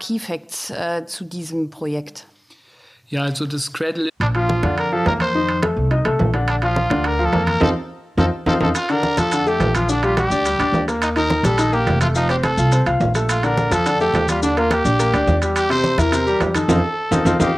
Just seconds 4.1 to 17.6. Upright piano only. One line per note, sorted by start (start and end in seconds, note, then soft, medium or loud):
4.35 4.58 F3 medium
4.35 4.59 F4 medium
4.64 4.87 D3 medium
4.64 4.87 D4 medium
4.92 5.04 F3 medium
4.92 5.04 F4 medium
5.06 5.29 A#3 medium
5.06 5.30 A#4 medium
5.35 5.58 D#3 medium
5.35 5.58 D#4 medium
5.63 5.86 A3 medium
5.63 5.87 A4 medium
5.91 6.03 D#4 medium
5.91 6.03 D#5 medium
6.05 6.28 A3 medium
6.05 6.29 A4 medium
6.34 6.57 D3 medium
6.34 6.57 D4 medium
6.62 6.85 F3 medium
6.62 6.86 F4 medium
6.90 7.14 D3 medium
6.90 7.14 D4 medium
7.19 7.30 F3 medium
7.19 7.31 F4 medium
7.33 7.56 A#3 medium
7.33 7.56 A#4 medium
7.61 7.70 C4 medium
7.61 7.70 D#4 medium
7.61 7.70 F4 medium
8.18 8.27 C4 medium
8.18 8.27 D#4 medium
8.18 8.27 F4 medium
8.47 8.56 C4 loud
8.47 8.56 D#4 medium
8.47 8.56 F4 medium
8.61 8.70 C4 medium
8.61 8.70 D#4 medium
8.61 8.70 F4 medium
8.89 9.13 D3 medium
8.89 9.13 D4 medium
9.18 9.30 F3 medium
9.18 9.30 F4 medium
9.32 9.44 D3 medium
9.32 9.44 D4 medium
9.47 9.70 A3 medium
9.47 9.70 A4 medium
9.75 9.86 F3 medium
9.75 9.87 F4 medium
9.89 10.00 D3 medium
9.89 10.00 D4 medium
10.03 10.26 G3 medium
10.03 10.26 G4 medium
10.31 10.43 D4 medium
10.31 10.43 D5 medium
10.45 10.57 G3 medium
10.45 10.57 G4 medium
10.60 10.83 D4 medium
10.60 10.83 D5 medium
10.88 11.11 A#3 medium
10.88 11.11 A#4 medium
11.16 11.39 D#3 medium
11.16 11.39 D#4 medium
11.45 11.56 G3 medium
11.45 11.56 G4 medium
11.59 11.70 D#3 medium
11.59 11.70 D#4 medium
11.73 11.96 A#3 medium
11.73 11.96 A#4 medium
12.01 12.13 A3 medium
12.01 12.13 A4 medium
12.15 12.27 F3 medium
12.15 12.27 F4 medium
12.30 12.53 C4 medium
12.30 12.53 C5 medium
12.58 12.70 F4 medium
12.58 12.70 F5 medium
12.72 12.84 C4 medium
12.72 12.84 C5 medium
12.87 13.10 F4 medium
12.87 13.10 F5 medium
13.15 13.38 A3 medium
13.15 13.38 A4 medium
13.44 13.67 D3 medium
13.44 13.67 D4 medium
13.71 13.83 F3 medium
13.71 13.83 F4 medium
13.86 13.97 D3 medium
13.86 13.98 D4 medium
14.01 14.24 A3 medium
14.01 14.24 A4 medium
14.28 14.40 G3 medium
14.28 14.40 G4 medium
14.43 14.54 D3 medium
14.43 14.54 D4 medium
14.57 14.80 A#3 medium
14.57 14.81 A#4 medium
14.85 14.97 D4 medium
14.85 14.97 D5 medium
14.99 15.11 A#3 medium
14.99 15.11 A#4 medium
15.13 15.37 D4 medium
15.13 15.37 D5 medium
15.42 15.65 G3 medium
15.42 15.65 G4 medium
15.70 15.93 C3 medium
15.70 15.93 C4 medium
15.98 16.10 E3 medium
15.98 16.10 E4 medium
16.12 16.24 C3 medium
16.12 16.24 C4 medium
16.27 16.50 G3 medium
16.27 16.50 G4 medium
16.55 16.67 D#3 medium
16.55 16.67 D#4 medium
16.69 16.78 C4 medium
16.69 16.78 D#4 medium
16.69 16.78 F4 medium
17.11 17.21 C4 medium
17.11 17.21 D#4 medium
17.11 17.21 F4 medium
17.26 17.35 C4 medium
17.26 17.35 D#4 medium
17.26 17.35 F4 medium
17.40 17.49 C4 medium
17.40 17.49 D#4 medium
17.40 17.49 F4 medium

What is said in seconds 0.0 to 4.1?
Key Facts äh, zu diesem Projekt. Ja, also das Cradle